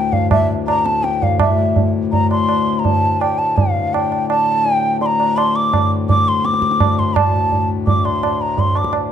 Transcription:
0.00 1.39 D2 medium
0.00 1.39 A2 medium
0.00 0.14 G5 loud
0.13 0.31 F5 medium
0.13 tabla tin medium
0.13 tabla ge medium
0.31 0.48 E5 medium
0.31 tabla na medium
0.31 tabla ge medium
0.67 0.87 A#5 medium
0.67 tabla na medium
0.85 1.05 A5 medium
0.85 tabla te medium
1.03 1.24 G5 medium
1.03 tabla te medium
1.22 1.40 F5 medium
1.22 tabla tin medium
1.22 tabla ge medium
1.39 7.16 D2 medium
1.39 7.16 A2 medium
1.39 1.91 E5 medium
1.39 tabla na loud
1.39 tabla ge loud
1.76 tabla tin medium
1.76 tabla ge medium
2.12 2.29 A#5 medium
2.12 tabla tin medium
2.12 tabla ge medium
2.31 2.81 C6 medium
2.31 tabla na medium
2.49 tabla na medium
2.79 2.86 A#5 medium
2.85 3.23 A5 medium
2.85 tabla tin medium
2.85 tabla ge medium
3.21 3.40 G5 medium
3.21 tabla na medium
3.38 3.58 A5 medium
3.57 3.95 F5 medium
3.57 tabla tin medium
3.57 tabla ge medium
3.94 4.29 G5 medium
3.94 tabla na medium
4.12 tabla na medium
4.30 4.73 A5 medium
4.30 tabla na medium
4.66 tabla tin medium
4.73 4.97 G5 medium
5.01 5.07 C6 medium
5.01 tabla tin medium
5.06 5.38 A#5 medium
5.20 tabla na medium
5.37 5.57 C6 loud
5.37 tabla na medium
5.56 5.91 D6 medium
5.73 tabla na medium
5.73 tabla ge medium
6.09 6.30 D6 medium
6.09 tabla tin medium
6.09 tabla ge medium
6.28 6.47 C6 loud
6.45 7.00 D6 medium
6.45 tabla te medium
6.54 tabla te medium
6.62 tabla ke medium
6.71 tabla te medium
6.80 tabla na medium
6.80 tabla ge medium
6.99 7.18 C6 medium
6.99 tabla ge soft
7.16 9.12 D2 medium
7.16 9.12 A2 medium
7.16 7.69 A5 medium
7.16 tabla na loud
7.16 tabla ge medium
7.52 tabla tin medium
7.52 tabla ge medium
7.87 8.07 D6 medium
7.87 tabla tin medium
7.87 tabla ge medium
8.05 8.43 C6 medium
8.05 tabla na medium
8.23 tabla na medium
8.41 8.61 A#5 medium
8.58 8.79 C6 medium
8.58 tabla tin medium
8.58 tabla ge medium
8.75 8.93 D6 medium
8.75 tabla na medium
8.84 tabla ke medium
8.93 tabla na medium

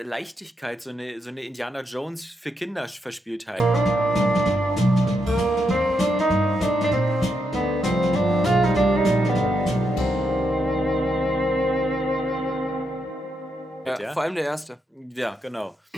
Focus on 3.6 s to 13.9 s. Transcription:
3.60 3.84 A#1 medium
3.60 3.76 A#3 medium
3.74 4.97 D4 medium
3.74 snare soft
3.85 4.15 A1 medium
3.85 brush sweep soft
3.85 kick soft
3.85 snare soft
4.15 4.25 C2 medium
4.15 kick soft
4.15 snare medium
4.15 hi-hat pedal medium
4.25 4.35 A1 medium
4.34 4.45 F1 medium
4.34 snare soft
4.46 4.76 G1 medium
4.46 brush sweep medium
4.46 kick soft
4.46 snare soft
4.76 5.06 B1 medium
4.76 kick soft
4.76 snare medium
4.76 hi-hat pedal medium
4.96 snare soft
5.06 5.37 C2 medium
5.06 brush sweep soft
5.06 kick soft
5.06 snare soft
5.26 5.66 A#3 medium
5.26 kick medium
5.26 ride medium
5.37 5.68 D2 medium
5.37 hi-hat pedal medium
5.57 snare soft
5.68 5.87 D#2 medium
5.68 6.01 C4 medium
5.68 brush sweep soft
5.68 kick soft
5.68 snare soft
5.89 muted upright bass stroke soft
5.99 6.17 F2 medium
5.99 6.19 D4 medium
5.99 kick soft
5.99 snare medium
5.99 hi-hat pedal medium
6.18 6.64 D#4 loud
6.18 muted upright bass stroke soft
6.18 snare soft
6.29 6.59 G2 medium
6.29 brush sweep soft
6.29 kick soft
6.29 snare soft
6.60 6.90 G#2 medium
6.60 6.81 D4 medium
6.60 kick soft
6.60 snare medium
6.60 hi-hat pedal medium
6.81 6.88 D4 medium
6.81 snare soft
6.91 7.21 A#2 medium
6.91 7.20 C4 medium
6.91 brush sweep soft
6.91 kick soft
6.91 snare soft
7.21 7.51 C3 medium
7.21 kick soft
7.21 snare medium
7.21 hi-hat pedal medium
7.52 7.82 D2 medium
7.52 7.82 D3 medium
7.52 7.82 B3 medium
7.52 brush sweep soft
7.52 kick soft
7.52 snare soft
7.83 8.12 C2 medium
7.83 8.16 F3 medium
7.83 8.17 C4 medium
7.83 kick soft
7.83 snare medium
7.83 hi-hat pedal medium
8.03 snare soft
8.13 8.43 G1 medium
8.13 8.48 F3 medium
8.13 8.46 D4 medium
8.13 brush sweep soft
8.13 kick soft
8.13 snare soft
8.44 8.74 B1 medium
8.44 8.66 G#3 medium
8.44 8.66 F4 medium
8.44 kick soft
8.44 snare medium
8.44 hi-hat pedal medium
8.63 8.75 G3 medium
8.63 8.75 D#4 medium
8.63 snare soft
8.74 9.04 C2 medium
8.74 8.95 G3 medium
8.74 8.98 D4 medium
8.74 brush sweep soft
8.74 kick soft
8.74 snare soft
8.95 9.26 G3 medium
8.95 9.30 D#4 medium
9.05 9.34 A#1 medium
9.05 kick soft
9.05 snare medium
9.05 hi-hat pedal medium
9.24 9.66 D3 medium
9.24 snare soft
9.29 9.68 B3 medium
9.35 9.65 G1 medium
9.35 brush sweep soft
9.35 kick soft
9.35 snare soft
9.65 9.95 B1 medium
9.65 kick soft
9.65 snare medium
9.65 hi-hat pedal soft
9.96 13.06 C2 medium
9.96 13.06 D#3 medium
9.96 13.07 C4 medium
9.96 kick soft
9.96 crash medium
10.16 cymbal swell soft

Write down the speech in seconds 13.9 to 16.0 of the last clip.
Ja, Ja, ja? vor allem der erste. ja genau.